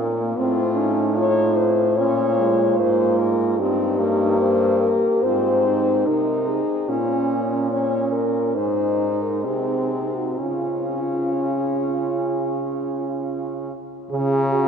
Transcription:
0.00 0.37 A#2 medium
0.00 0.39 A#3 medium
0.00 0.20 C#4 medium
0.37 2.00 A2 medium
0.37 0.78 C4 medium
0.37 1.12 F4 medium
0.77 1.17 C#4 medium
0.77 1.17 D#4 medium
1.15 1.70 D#4 medium
1.15 1.97 F4 medium
1.15 1.57 C#5 medium
1.56 1.98 C5 medium
1.96 2.81 A#2 medium
1.96 2.41 C#4 medium
1.96 3.62 F4 medium
1.96 2.78 C#5 medium
2.39 2.82 G#3 medium
2.79 3.61 G#2 medium
2.79 3.58 A#3 medium
2.79 3.18 C5 medium
3.18 3.60 A#4 medium
3.58 5.08 G2 medium
3.58 4.00 C4 medium
3.58 4.41 D#4 medium
3.58 5.24 G4 medium
3.99 5.26 A#3 medium
4.39 4.82 C5 medium
4.80 5.24 A#4 medium
5.22 6.06 G#2 medium
5.22 6.08 C4 medium
5.22 5.67 F4 medium
5.22 6.08 C5 medium
5.65 6.63 D#4 medium
6.06 6.62 C3 soft
6.06 6.91 D#4 medium
6.06 6.49 A#4 medium
6.47 6.91 G#4 medium
6.89 8.58 A#2 medium
6.89 7.71 C#4 medium
6.89 7.68 C#4 soft
6.89 7.45 F4 medium
7.71 8.26 C#4 soft
7.71 8.58 C#4 soft
7.71 8.10 C#5 medium
8.12 8.57 A#4 medium
8.55 9.47 G#2 soft
8.55 9.46 D#4 medium
8.55 10.40 D#4 soft
8.55 9.24 C5 medium
9.22 9.45 A#4 medium
9.44 10.40 C3 soft
9.44 10.39 C4 soft
9.44 10.16 G#4 medium
10.15 10.39 F#4 medium
10.38 13.73 C#3 soft
10.38 13.65 C#4 soft
10.38 13.16 F4 medium
10.38 13.73 F4 soft
14.11 14.68 C#3 medium
14.11 14.68 F4 medium
14.11 14.54 G#4 medium
14.53 14.68 F#4 medium

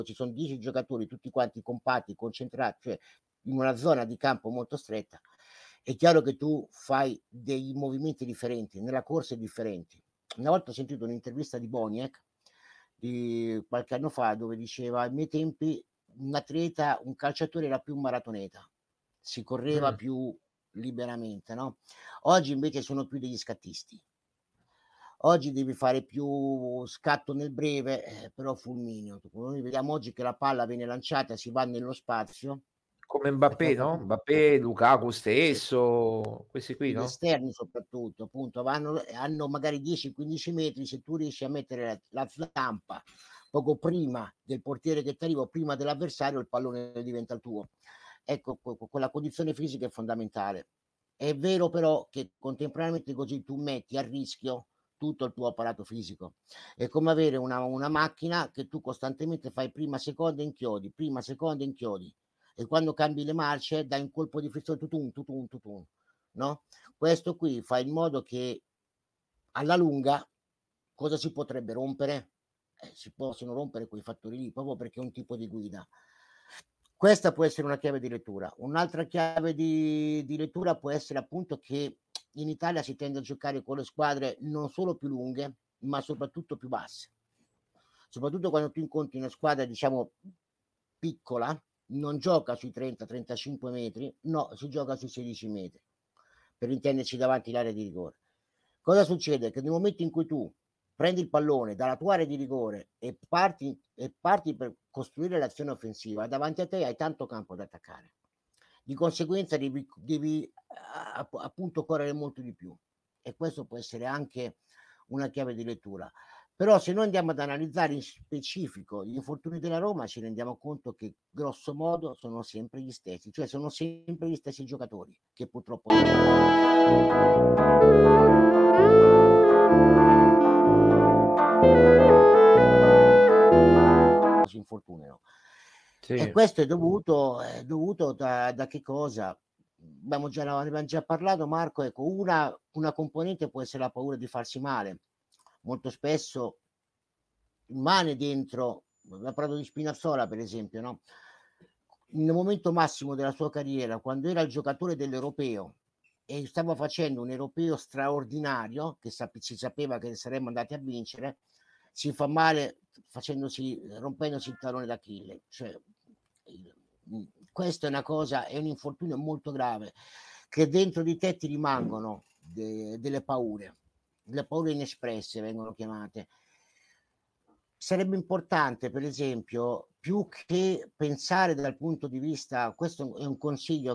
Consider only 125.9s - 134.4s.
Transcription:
125.90 126.49 E1 medium
125.90 126.04 E4 medium
125.90 126.01 E4 medium
125.99 126.06 D4 medium
126.05 127.33 E4 medium
126.05 127.29 E4 medium
126.13 126.20 B3 medium
126.13 126.21 E4 medium
126.26 126.61 G#3 medium
126.26 126.38 B3 medium
126.26 126.39 E4 medium
126.62 127.08 G#3 medium
126.62 126.74 B3 medium
126.62 126.75 E4 medium
126.87 127.01 B1 medium
127.09 127.32 G#1 medium
127.09 127.56 G#3 medium
127.09 127.22 B3 medium
127.09 127.22 E4 medium
127.35 127.56 B1 medium
127.57 127.79 D2 medium
127.57 127.86 G#3 medium
127.57 127.70 B3 medium
127.57 127.69 E4 medium
127.81 128.39 D2 loud
127.81 127.93 A4 loud
127.92 128.18 G#4 loud
128.04 128.11 A3 medium
128.04 128.11 D4 medium
128.17 128.52 F3 medium
128.17 128.30 A3 medium
128.17 128.30 C4 medium
128.17 128.30 A4 medium
128.28 128.53 E4 medium
128.52 128.99 F3 medium
128.52 128.66 A3 medium
128.52 128.66 E4 medium
128.52 128.72 F4 medium
128.73 129.45 A4 loud
128.78 129.34 A1 medium
129.00 129.47 F3 medium
129.00 129.12 A3 medium
129.00 129.13 D4 medium
129.43 129.70 G#4 medium
129.48 130.06 F3 medium
129.48 129.60 A3 medium
129.48 129.61 D4 medium
129.68 130.28 D2 medium
129.68 130.39 E4 medium
129.96 130.01 A3 medium
129.96 130.02 D4 medium
130.07 130.42 F3 medium
130.07 130.19 A3 medium
130.07 130.20 D4 medium
130.39 130.62 D4 medium
130.44 130.89 F3 medium
130.44 130.55 A3 medium
130.44 130.55 C4 medium
130.63 131.23 A1 medium
130.63 131.32 D4 medium
130.90 131.36 F3 medium
130.90 131.02 A3 medium
130.90 131.02 D4 medium
131.37 131.66 F3 medium
131.37 131.49 A3 medium
131.37 131.50 D4 medium
131.62 132.19 E2 loud
131.62 131.76 C5 loud
131.75 132.00 B4 loud
131.85 131.91 B3 medium
131.85 131.92 E4 medium
131.98 132.31 G#3 medium
131.98 132.10 B3 medium
131.98 132.10 D4 medium
131.98 132.11 C5 loud
132.10 132.36 G#4 loud
132.32 132.80 G#3 medium
132.32 132.45 B3 medium
132.32 132.45 E4 medium
132.32 132.59 A4 loud
132.55 133.13 B1 medium
132.55 133.30 B4 loud
132.81 133.27 G#3 medium
132.81 132.93 B3 medium
132.81 132.93 D4 medium
133.28 133.85 G#3 medium
133.28 133.40 B3 medium
133.28 133.40 E4 medium
133.28 133.51 A4 medium
133.51 134.09 E2 medium
133.51 134.19 F4 loud
133.75 133.81 B3 medium
133.75 133.81 D4 medium
133.86 134.21 G#3 medium
133.86 133.99 B3 medium
133.86 133.99 E4 medium
134.22 134.45 G#3 medium
134.22 134.34 B3 medium
134.22 134.35 E4 medium
134.22 134.45 E4 medium

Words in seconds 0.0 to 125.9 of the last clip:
ci sono 10 giocatori tutti quanti compatti, concentrati, cioè in una zona di campo molto stretta, è chiaro che tu fai dei movimenti differenti, nella corsa differenti. Una volta ho sentito un'intervista di Boniek di qualche anno fa dove diceva ai miei tempi un atleta, un calciatore era più un maratoneta si correva mm. più liberamente, no? Oggi invece sono più degli scattisti. Oggi devi fare più scatto nel breve, eh, però fulmineo. Noi vediamo oggi che la palla viene lanciata, si va nello spazio. Come Mbappé, no? Mbappé, Lukaku stesso, questi qui, no? Gli esterni soprattutto, appunto, vanno, hanno magari 10-15 metri, se tu riesci a mettere la, la stampa poco prima del portiere che ti arriva, prima dell'avversario, il pallone diventa il tuo. Ecco, quella condizione fisica è fondamentale. È vero però che contemporaneamente così tu metti a rischio tutto il tuo apparato fisico. È come avere una, una macchina che tu costantemente fai prima, seconda, inchiodi, prima, seconda, inchiodi. E quando cambi le marce dai un colpo di frizione, tutun, tutun, tutun. No? Questo qui fa in modo che alla lunga cosa si potrebbe rompere? Eh, si possono rompere quei fattori lì proprio perché è un tipo di guida. Questa può essere una chiave di lettura. Un'altra chiave di, di, lettura può essere appunto che in Italia si tende a giocare con le squadre non solo più lunghe, ma soprattutto più basse. Soprattutto quando tu incontri una squadra, diciamo, piccola, non gioca sui 30-35 metri, no, si gioca sui 16 metri, per intenderci davanti l'area di rigore. Cosa succede? Che nel momento in cui tu prendi il pallone dalla tua area di rigore e parti, e parti per costruire l'azione offensiva, davanti a te hai tanto campo da attaccare. Di conseguenza devi, devi appunto correre molto di più e questo può essere anche una chiave di lettura. Però se noi andiamo ad analizzare in specifico gli infortuni della Roma ci rendiamo conto che grosso modo sono sempre gli stessi, cioè sono sempre gli stessi giocatori che purtroppo